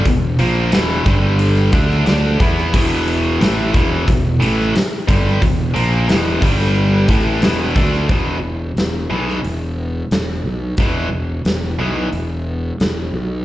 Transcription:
0.06 E1 E2 B2, kick, open hi-hat
0.39 A#1 A#2 F3 A#3, open hi-hat
0.72 E1 E2 B2 E3, snare, open hi-hat
1.06 G1 G2 D3 G3, kick, open hi-hat
1.39 open hi-hat
1.72 D2 D3 A3 D4, kick, open hi-hat
1.91 snare
2.06 D2 D3 A3 D4, snare, open hi-hat
2.40 E2 E3 B3 E4, kick, open hi-hat
2.58 snare
2.73 E1 E2 B2 E3, kick, crash
3.08 open hi-hat
3.40 A1 A2 E3 A3, snare, open hi-hat
3.73 E1 E2 B2 E3, kick, open hi-hat
4.08 E1 E2 B2, kick, open hi-hat
4.40 A1 A2 E3 A3, open hi-hat
4.60 snare
4.75 muted distorted electric guitar stroke, muted fingered electric bass stroke, snare, open hi-hat
5.08 G1 G2 D3 G3, kick, open hi-hat
5.41 E1 E2 B2, kick, open hi-hat
5.74 A#1 A#2 F3 A#3, open hi-hat
6.08 E1 E2 B2 E3, snare, open hi-hat
6.42 G1 G2 D3 G3, kick, crash
7.08 A1 A2 E3 A3, kick, open hi-hat
7.42 E1 E2 B2 E3, snare, open hi-hat
7.76 D2 D3 A3 D4, kick, open hi-hat
7.93 snare
8.09 E1 E2 B2 E3, kick, open hi-hat
8.43 E1
8.76 E1, snare, open hi-hat
9.10 B1 E2 B2 E3
9.28 snare
9.44 E1, open hi-hat
10.11 E1, snare, open hi-hat
10.44 B1
10.77 E1 E2 B2 E3, kick, open hi-hat
11.11 E1
11.45 E1, snare, open hi-hat
11.78 B1 E2 B2 E3
12.13 E1, open hi-hat
12.80 E1, snare, open hi-hat
13.14 B1

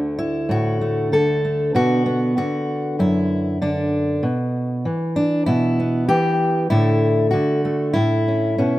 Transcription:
Already playing: D2 D3 A3 F#4
0.19 E4
0.49 A2 F#4
0.81 A3
1.12 D3 A4
1.45 A3
1.75 B2 D3 B3 F#4
2.06 B3
2.37 D3 F#4
2.99 F#2 E4
3.62 D3 D4
4.23 B2
4.85 E3
5.16 D4
5.46 B2 E4
5.80 B3
6.08 E3 G4
6.70 A2 D3 A3 E4
7.31 D3 F#4
7.65 A3
7.94 A2 E4
8.28 C#4
8.58 B2 C#4

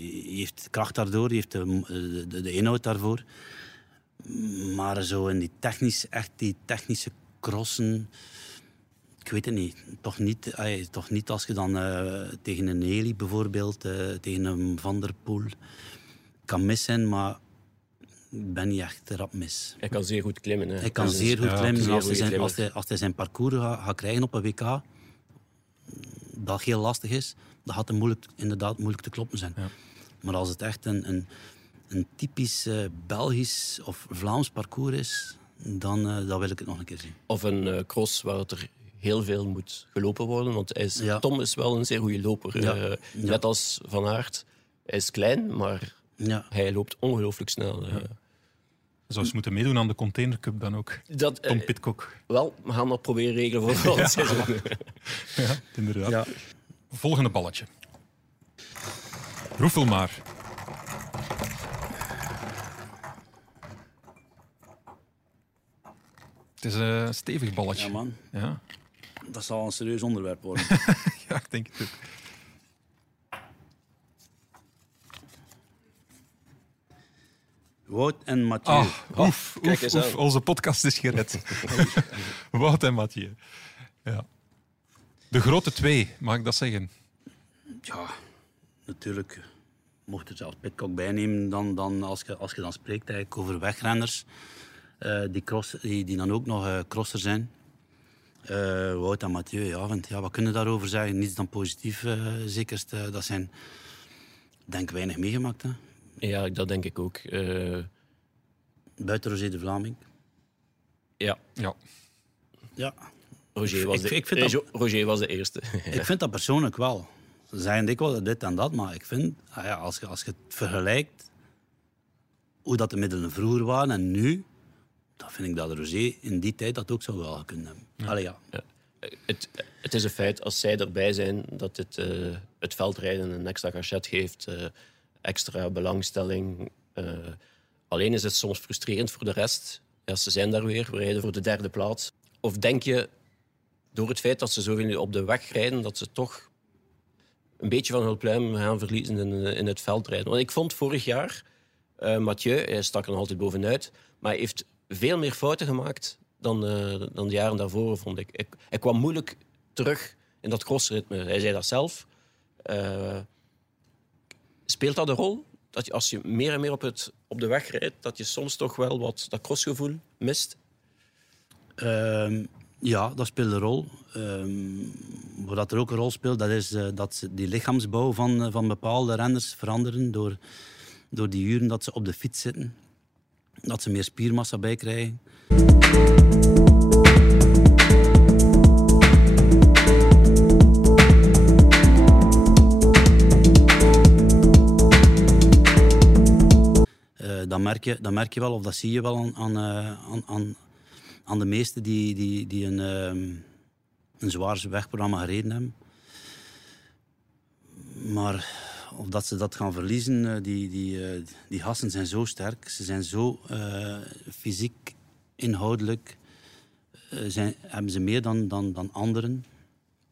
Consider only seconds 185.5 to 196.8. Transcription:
Already playing: A1
185.57 E4, high conga, cabasa
185.68 D4, kick, muted conga, cabasa
185.83 clap
185.93 A1 A4, high conga, cabasa
186.07 muted conga, cabasa
186.18 E3, kick, cabasa
186.31 A3, muted conga, cabasa
186.43 cabasa
186.56 E1 E4, muted conga, cabasa
186.67 A1 A3, kick, cabasa
186.81 cabasa
186.91 A1 A4, muted conga, cabasa
187.05 C2, clap, high conga, low conga, cabasa
187.16 A1 E3, kick, muted conga, cabasa
187.30 G3, high conga, cabasa
187.41 muted conga, low conga, cabasa
187.54 E4, high conga, cabasa
187.65 D4, kick, muted conga, cabasa
187.79 clap
187.90 A1 A4, kick, high conga, cabasa
188.04 muted conga, cabasa
188.15 E3, kick, cabasa
188.28 A3, muted conga, high conga, cabasa
188.39 cabasa
188.53 E1 E4, muted conga, cabasa
188.64 A1 A3, kick, cabasa
188.78 cabasa
188.88 A1 A4, muted conga, cabasa
189.02 C2, clap, high conga, low conga, cabasa
189.13 A1 E3, kick, muted conga, cabasa
189.27 G3, cabasa
189.38 muted conga, low conga, cabasa
189.51 E4, high conga, cabasa
189.62 D4, kick, muted conga, cabasa
189.76 clap
189.87 A1 A4, high conga, cabasa
190.01 muted conga, cabasa
190.11 E3, kick, cabasa
190.24 A3, muted conga, cabasa
190.36 cabasa
190.49 E1 E4, muted conga, cabasa
190.60 A1 A3, kick, cabasa
190.74 cabasa
190.84 A1 A4, muted conga, cabasa
190.98 C2, clap, high conga, low conga, cabasa
191.10 A1 E3, kick, muted conga, cabasa
191.23 G3, high conga, cabasa
191.34 muted conga, low conga, cabasa
191.48 E4, high conga, cabasa
191.59 D4, kick, muted conga, cabasa
191.72 clap
191.83 A1 C4, kick, high conga, cabasa
191.96 E4, muted conga, cabasa
192.08 A3, kick, cabasa
192.21 A3, muted conga, high conga, cabasa
192.32 cabasa
192.46 E1 A3, muted conga, cabasa
192.57 A1 A3, kick, closed hi-hat, cabasa
192.71 cabasa
192.81 A1 A4, muted conga, cabasa
192.95 C2, clap, closed hi-hat, high conga, low conga, cabasa
193.06 A1 E3, kick, closed hi-hat, cabasa
193.20 G3, closed hi-hat, cabasa
193.31 muted conga, low conga, cabasa
193.44 E4, closed hi-hat, high conga, cabasa
193.55 D4, kick, closed hi-hat, muted conga, cabasa
193.69 clap
193.80 A1 A4, high conga, cabasa
193.93 closed hi-hat, muted conga, cabasa
194.05 E3, kick, closed hi-hat, cabasa
194.18 A3, muted conga, cabasa
194.30 cabasa
194.43 E1 E4, muted conga, cabasa
194.54 A1 A3, kick, closed hi-hat, cabasa
194.68 cabasa
194.79 A1 A4, muted conga, cabasa
194.92 C2, clap, closed hi-hat, high conga, low conga, cabasa
195.03 A1 E3, kick, closed hi-hat, cabasa
195.17 G3, closed hi-hat, high conga, cabasa
195.28 muted conga, low conga, cabasa
195.41 E4, closed hi-hat, high conga, cabasa
195.52 D4, kick, closed hi-hat, muted conga, cabasa
195.66 clap
195.77 A1 A4, kick, high conga, cabasa
195.91 closed hi-hat, muted conga, cabasa
196.02 E3, kick, closed hi-hat, cabasa
196.15 A3, muted conga, high conga, cabasa
196.26 cabasa
196.40 E1 E4, muted conga, cabasa
196.51 A1 A3, kick, closed hi-hat, cabasa
196.64 cabasa
196.75 A1 A4, muted conga, cabasa

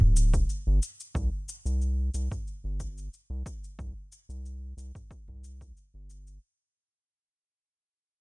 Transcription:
0.01 D1, udu
0.16 cabasa
0.34 kick, cabasa
0.49 cabasa
0.67 G1
0.83 cabasa
1.00 cabasa
1.15 C2, kick, udu, cabasa
1.49 cabasa
1.66 C2, cabasa
1.82 cabasa
2.14 C2, cabasa
2.31 kick, udu, cabasa
2.47 cabasa
2.64 G1
2.80 kick, cabasa
2.98 cabasa
3.14 cabasa
3.30 C2
3.46 kick, cabasa
3.64 cabasa
3.79 C2, kick, udu, cabasa
4.12 cabasa
4.29 C2, cabasa
4.46 cabasa
4.77 C2, cabasa
4.95 kick, udu, cabasa
5.11 kick, cabasa
5.28 C2, udu
5.44 cabasa
5.61 kick, cabasa
5.77 cabasa
5.94 G1
6.10 cabasa
6.27 cabasa

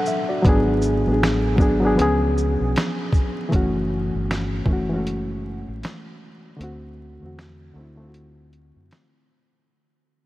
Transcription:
Already playing: F#3 B3 D4 A4 F#5
0.06 E5, shaker
0.29 F#4 D5
0.42 G#1 F#3 B3, kick, closed hi-hat
0.46 D4 G#4
0.82 shaker
1.06 A1 F#3 B3
1.11 D4 G#4
1.23 finger snap, snare, closed hi-hat
1.56 G#1 F#3 B3, kick
1.60 D4 G#4, shaker
1.80 F#3 B3
1.85 D4 G#4
1.95 C#2 F3 B3, closed hi-hat
1.99 C#4 G#4
2.38 shaker
2.60 B1
2.76 finger snap, snare, closed hi-hat
3.13 kick, shaker
3.49 F#1 E3 A3, kick
3.53 C#4 F#4, closed hi-hat
4.14 G1
4.31 finger snap, snare, closed hi-hat
4.66 F#1 E3 A3, kick
4.70 C#4 F#4
4.89 E3 G#3
4.93 C#4 F#4
4.98 A3
5.07 closed hi-hat
5.68 A1
5.83 finger snap, snare, closed hi-hat
6.57 D2 D3 A3
6.61 C4 F#4, closed hi-hat
7.20 E2 D3 A3
7.24 C4 F#4
7.39 finger snap, snare, closed hi-hat
7.74 D2 D3 A3
7.78 C4 E4
7.95 D3 A3
8.00 C4 F4
8.08 F#4
8.14 closed hi-hat
8.53 closed hi-hat
8.76 F#2
8.91 finger snap, snare, closed hi-hat

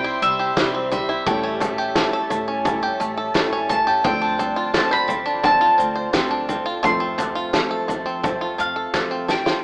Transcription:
Already playing: C2 C3 G3 C4 E4 G4 C5 E5 G5 C6
0.04 E4
0.22 C2 G3 E5, shaker
0.39 G4
0.56 C2 C3 E3 G3 C4 E4 C5 E5, kick, snare, clap, shaker
0.74 C4
0.91 G3 C4 E4 C5 E5, floor tom, shaker
1.09 E4, shaker
1.26 A1 A2 E3 G3 A3 C#4 E4 A4 C#5 G5 A5, kick, floor tom, shaker
1.44 C#4
1.61 G3 A3 C#4 E4 A4, clap, floor tom, shaker
1.78 G4, shaker
1.95 A2 E3 G3 A3 C#4 E4 A4 C#5, kick, snare, clap, shaker
2.13 A4
2.29 A2 G3 A3 C#4 E4 A4, floor tom, shaker
2.48 C#4
2.65 G3 A3 C#4 E4 A4 C#5, kick, floor tom, shaker
2.83 G4
3.00 A1 A3, shaker
3.17 A4
3.34 A1 A2 E3 G3 A3 C#4 E4 A4 C#5, kick, snare, clap, shaker
3.53 C#4
3.69 G3 A3 C#4 E4 A4 A5, floor tom, shaker
3.87 G4, shaker
4.04 D2 D3 F3 A3 C4 D4 F4 A4 C5 D5 G5, kick, floor tom, shaker
4.22 D4
4.38 C4 F4 A4, floor tom, shaker
4.56 F4, shaker
4.74 D3 F3 A3 C4 D4 F4 A4 D5 A5, kick, snare, clap, shaker
4.91 C5 B5
5.08 D3 C4 F4 A4, floor tom, shaker
5.26 D4, shaker
5.43 F3 A3 C4 D4 A4 C5 A5, kick, floor tom, shaker
5.61 F4
5.78 D2 C4, shaker
5.96 C5
6.13 D2 D3 F3 A3 C4 D4 F4 A4 D5, kick, snare, clap, shaker
6.31 D4
6.48 C4 F4 A4, floor tom, shaker
6.66 F4, shaker
6.83 F1 F2 F3 A3 C4 F4 A4 C5 C6, kick, floor tom, shaker
7.00 C4
7.18 A3 C4 F4 A4, clap, floor tom, shaker
7.35 F4, shaker
7.53 F3 A3 C4 F4 A4 C5, kick, snare, clap, shaker
7.71 A4
7.88 F3 A3 C4 F4 A4, floor tom, shaker
8.06 C4, shaker
8.23 F3 A3 C4 F4 A4 C5, kick, floor tom, shaker
8.41 F4
8.58 F2 A3 F5, shaker
8.76 A4
8.94 F2 F3 A3 C4 F4 A4 C5, kick, snare, clap, shaker
9.11 C4
9.28 A3 C4 F4 A4 G5, snare, shaker
9.46 F4, snare, shaker

